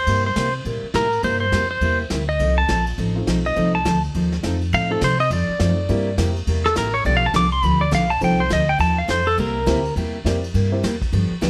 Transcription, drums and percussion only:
0.07 ride medium
0.36 snare medium
0.36 hi-hat pedal medium
0.36 ride medium
0.65 ride medium
0.94 snare medium
0.94 hi-hat pedal medium
0.94 ride medium
1.12 ride soft
1.23 ride medium
1.52 snare medium
1.52 hi-hat pedal medium
1.52 ride medium
1.81 ride medium
2.10 snare medium
2.10 hi-hat pedal medium
2.10 ride medium
2.40 ride medium
2.69 snare medium
2.69 hi-hat pedal medium
2.69 ride medium
2.86 ride medium
2.98 ride medium
3.27 snare medium
3.27 hi-hat pedal medium
3.27 ride medium
3.45 ride medium
3.56 ride medium
3.85 snare medium
3.85 hi-hat pedal medium
3.85 ride medium
4.03 ride soft
4.14 ride medium
4.32 snare soft
4.43 snare medium
4.43 hi-hat pedal medium
4.43 ride medium
4.61 ride soft
4.72 ride medium
5.01 snare medium
5.01 hi-hat pedal medium
5.01 ride medium
5.19 ride medium
5.31 ride medium
5.60 snare medium
5.60 hi-hat pedal medium
5.60 ride medium
5.89 ride medium
6.18 snare medium
6.18 hi-hat pedal medium
6.18 ride medium
6.36 ride medium
6.47 ride medium
6.65 snare soft
6.76 snare medium
6.76 hi-hat pedal medium
6.76 ride medium
6.94 ride medium
7.05 ride medium
7.34 snare medium
7.34 hi-hat pedal medium
7.34 ride medium
7.52 ride medium
7.62 ride medium
7.92 snare medium
7.92 hi-hat pedal medium
7.92 ride medium
8.10 ride medium
8.21 ride medium
8.50 snare medium
8.50 hi-hat pedal medium
8.50 ride medium
8.79 ride medium
9.09 snare medium
9.09 hi-hat pedal medium
9.09 ride medium
9.27 ride medium
9.38 ride medium
9.67 snare medium
9.67 hi-hat pedal medium
9.67 ride medium
9.85 ride medium
9.97 ride medium
10.26 snare medium
10.26 hi-hat pedal medium
10.26 ride medium
10.44 ride medium
10.55 ride medium
10.84 snare medium
10.84 hi-hat pedal medium
10.84 ride medium
11.02 kick medium
11.02 ride medium
11.13 ride medium
11.42 snare medium
11.42 hi-hat pedal medium
11.42 ride medium

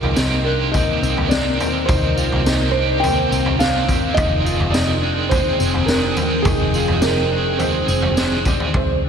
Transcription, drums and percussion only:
0.03 floor tom medium
0.16 snare loud
0.16 tambourine medium
0.74 kick medium
0.74 floor tom medium
0.74 tambourine medium
1.03 tambourine medium
1.17 floor tom medium
1.31 snare loud
1.31 tambourine medium
1.60 floor tom medium
1.60 tambourine medium
1.89 kick loud
1.89 floor tom loud
1.89 tambourine medium
2.18 tambourine medium
2.32 floor tom medium
2.46 snare loud
2.46 tambourine loud
3.04 floor tom medium
3.04 tambourine medium
3.32 tambourine medium
3.46 floor tom medium
3.60 snare loud
3.60 tambourine medium
3.89 kick medium
3.89 floor tom medium
3.89 tambourine medium
4.17 kick loud
4.17 floor tom loud
4.17 tambourine medium
4.46 tambourine medium
4.60 floor tom medium
4.74 snare loud
4.74 tambourine loud
5.31 kick loud
5.31 floor tom medium
5.31 tambourine medium
5.60 tambourine medium
5.74 floor tom medium
5.88 snare loud
5.88 tambourine medium
6.17 floor tom medium
6.17 tambourine medium
6.45 kick loud
6.45 floor tom loud
6.45 tambourine medium
6.74 tambourine medium
6.88 floor tom medium
7.02 snare loud
7.02 tambourine loud
7.60 floor tom medium
7.60 tambourine medium
7.88 tambourine medium
8.02 floor tom medium
8.17 snare loud
8.17 tambourine medium
8.45 kick medium
8.45 floor tom medium
8.45 tambourine medium
8.60 floor tom medium
8.74 kick medium
8.74 floor tom medium

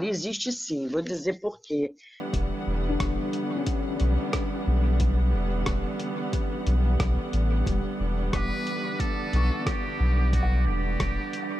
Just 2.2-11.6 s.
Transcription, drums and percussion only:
2.33 kick loud
2.33 closed hi-hat medium
3.00 kick loud
3.00 cross-stick medium
3.00 closed hi-hat medium
3.33 closed hi-hat soft
3.67 kick loud
3.67 closed hi-hat medium
4.00 closed hi-hat soft
4.33 kick loud
4.33 cross-stick medium
4.33 closed hi-hat medium
5.00 kick loud
5.00 closed hi-hat medium
5.66 kick loud
5.66 cross-stick medium
5.66 closed hi-hat medium
6.00 closed hi-hat soft
6.33 kick loud
6.33 closed hi-hat medium
6.67 closed hi-hat soft
7.00 kick loud
7.00 cross-stick medium
7.00 closed hi-hat soft
7.33 closed hi-hat soft
7.66 kick loud
7.66 closed hi-hat medium
8.33 kick loud
8.33 cross-stick medium
8.33 closed hi-hat soft
8.67 closed hi-hat soft
9.00 kick loud
9.00 closed hi-hat soft
9.33 closed hi-hat soft
9.66 kick loud
9.66 cross-stick medium
9.66 closed hi-hat soft
10.33 kick loud
10.33 closed hi-hat soft
11.00 kick loud
11.00 cross-stick medium
11.00 closed hi-hat medium
11.33 closed hi-hat soft

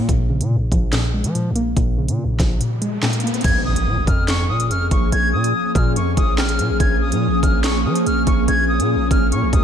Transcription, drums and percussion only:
0.09 kick loud
0.09 closed hi-hat medium
0.41 closed hi-hat medium
0.72 kick loud
0.72 closed hi-hat medium
0.93 snare loud
0.93 clap medium
0.93 closed hi-hat medium
1.24 closed hi-hat medium
1.35 closed hi-hat medium
1.56 closed hi-hat medium
1.77 kick loud
1.77 closed hi-hat medium
2.08 closed hi-hat medium
2.40 kick medium
2.40 snare medium
2.40 closed hi-hat medium
2.61 closed hi-hat medium
2.82 closed hi-hat medium
3.03 snare loud
3.03 clap medium
3.13 closed hi-hat medium
3.20 closed hi-hat medium
3.27 closed hi-hat medium
3.34 closed hi-hat medium
3.41 kick loud
3.41 closed hi-hat soft
3.41 crash loud
3.44 closed hi-hat medium
3.76 closed hi-hat medium
4.07 kick loud
4.07 closed hi-hat medium
4.28 snare loud
4.28 clap medium
4.28 closed hi-hat medium
4.60 closed hi-hat medium
4.71 closed hi-hat medium
4.91 kick medium
4.91 closed hi-hat medium
5.12 closed hi-hat medium
5.44 closed hi-hat medium
5.75 kick loud
5.75 closed hi-hat medium
5.96 closed hi-hat medium
6.17 kick medium
6.17 closed hi-hat medium
6.38 snare loud
6.38 clap medium
6.49 closed hi-hat medium
6.59 closed hi-hat medium
6.80 kick loud
6.80 closed hi-hat medium
7.12 closed hi-hat medium
7.43 kick loud
7.43 closed hi-hat medium
7.64 snare loud
7.64 clap loud
7.64 closed hi-hat medium
7.96 closed hi-hat medium
8.06 closed hi-hat medium
8.27 kick medium
8.27 closed hi-hat medium
8.48 closed hi-hat medium
8.80 closed hi-hat medium
9.11 kick loud
9.11 closed hi-hat medium
9.32 closed hi-hat medium
9.53 kick medium
9.53 closed hi-hat medium

